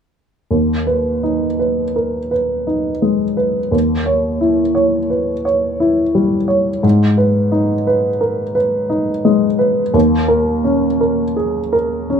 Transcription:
0.51 D#2
0.87 B4
1.23 D#4
1.59 B4
1.96 A#4
2.31 B4
2.67 D#4
3.02 G#3
3.37 B4
3.72 D#2
4.06 C#5
4.41 E4
4.75 C#5
5.10 B4
5.45 C#5
5.80 E4
6.15 G3
6.48 C#5
6.83 G#2
7.17 B4
7.52 D#4
7.87 B4
8.21 A#4
8.55 B4
8.90 D#4
9.25 G#3
9.59 B4
9.94 D#2
10.28 A#4
10.64 C#4
11.01 A#4
11.37 G#4
11.73 A#4
12.10 C#4

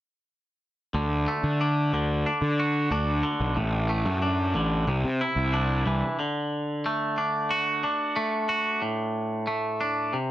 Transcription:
0.94 D2 D3
1.28 A3
1.43 D3
1.61 D4
1.92 D2 D3
2.26 D4
2.41 D3
2.59 F#4
2.91 D2 D4
3.23 D3
3.40 B1
3.56 A1 A2
3.90 A3
4.05 F#2
4.22 D4
4.54 A1 D3
4.87 C2 C3
5.04 C3
5.21 E4
5.36 C2
5.53 D4
5.86 C2 E3
6.19 D3
6.86 A3
7.18 D4
7.50 F#4
7.84 D4
8.16 A3
8.49 F#4
8.82 A2
9.47 A3
9.81 D4
10.13 C3

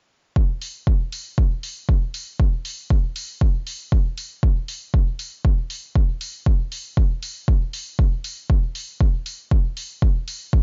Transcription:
0.36 kick
0.62 open hi-hat
0.87 kick
1.12 open hi-hat
1.38 kick
1.63 open hi-hat
1.89 kick
2.14 open hi-hat
2.40 kick
2.65 open hi-hat
2.90 kick
3.16 open hi-hat
3.41 kick
3.67 open hi-hat
3.92 kick
4.18 open hi-hat
4.43 kick
4.68 open hi-hat
4.94 kick
5.19 open hi-hat
5.45 kick
5.70 open hi-hat
5.96 kick
6.21 open hi-hat
6.46 kick
6.72 open hi-hat
6.97 kick
7.23 open hi-hat
7.48 kick
7.73 open hi-hat
7.99 kick
8.24 open hi-hat
8.50 kick
8.75 open hi-hat
9.01 kick
9.26 open hi-hat
9.51 kick
9.77 open hi-hat
10.02 kick
10.28 open hi-hat
10.53 kick

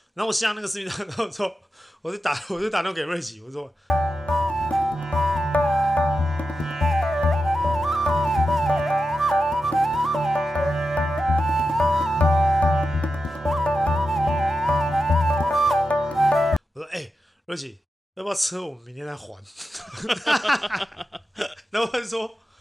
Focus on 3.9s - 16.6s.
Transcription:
Already playing: D2 A2 D3 G5
4.28 B5, tabla na, tabla ge
4.40 A2
4.49 A5, tabla te
4.60 tabla ge
4.71 G5, tabla te
4.82 tabla te
4.92 D3, tabla ke
5.03 tabla te
5.13 B5, tabla na, tabla ge
5.34 A5, tabla ge
5.43 D3
5.55 A2 G5, tabla na, tabla ge
5.97 tabla na, tabla ge
6.06 D3
6.18 tabla ge
6.39 tabla te
6.50 tabla te
6.57 D3, tabla ke
6.71 tabla te
6.81 A5, tabla tin, tabla ge
6.92 G5
7.02 E5, tabla na
7.07 D2
7.13 D5
7.23 tabla na, tabla ge
7.33 A5
7.44 G5
7.55 B5
7.60 A2
7.64 tabla tin, tabla ge
7.75 A5
7.84 D6
7.92 D6 E6
8.05 D6, tabla na, tabla ge
8.09 D3 B5
8.25 A5, tabla te
8.35 G5, tabla ge
8.47 B5, tabla tin, tabla ge
8.58 D3 A5
8.66 G5, tabla na
8.78 D5, tabla ke
8.88 G5, tabla na
8.99 A5
9.10 D2 B5
9.19 D6
9.30 G5, tabla na
9.41 A5
9.52 B5, tabla ke
9.62 A2 D6
9.72 G5, tabla te
9.83 A5, tabla te
9.93 B5, tabla ke
10.04 D6, tabla te
10.14 D3 A5, tabla tin
10.25 G5
10.35 tabla na
10.55 D5, tabla na, tabla ge
10.65 D3
10.97 tabla na, tabla ge
11.15 D2, tabla te
11.19 G5
11.28 tabla ge
11.38 A5, tabla te
11.49 tabla te
11.59 tabla ke
11.66 A2, tabla te
11.70 B5
11.80 tabla na, tabla ge
12.01 B5, tabla te
12.06 A5
12.16 D3
12.21 G5, tabla na, tabla ge
12.62 D3, tabla na, tabla ge
12.83 tabla te
12.94 tabla ge
13.04 tabla te
13.14 D2, tabla te
13.25 tabla ke
13.35 tabla te
13.45 A5, tabla tin, tabla ge
13.52 D6
13.57 B5
13.66 A2 A5, tabla na
13.76 G5
13.87 A5, tabla na, tabla ge
13.96 B5
14.07 A5
14.15 D3 G5
14.27 A5, tabla tin, tabla ge
14.39 G5
14.50 A5
14.59 B5
14.66 D3, tabla na, tabla ge
14.81 A5
14.89 G5, tabla ge
15.01 A5
15.10 B5, tabla tin, tabla ge
15.16 D2
15.21 A5
15.30 A5, tabla na
15.38 G5, tabla ke
15.43 B5
15.51 D6, tabla na
15.66 A2
15.71 G5, tabla na
15.91 tabla na
16.11 tabla te
16.16 D3 G5
16.32 E5, tabla na
16.52 tabla tin, tabla ge

